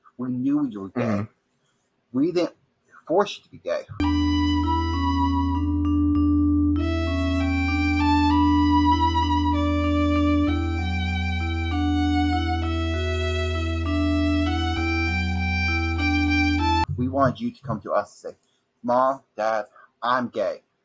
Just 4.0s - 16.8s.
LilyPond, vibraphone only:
\new Staff \with { instrumentName = "Vibraphone" } { \time 7/8 \key e \dorian \tempo 4 = 98 d'4 e'8 cis'4 d'8 d'8 | d'4 e'8 cis'4 d'8 d'8 | d'4 e'8 d'4 d'8 d'8 | e'8 fis4 e'8 d'4 e'8 |
e'8 fis'4 e'8 d'4 e'8 | e'8 fis4 e'8 d'4 e'8 | }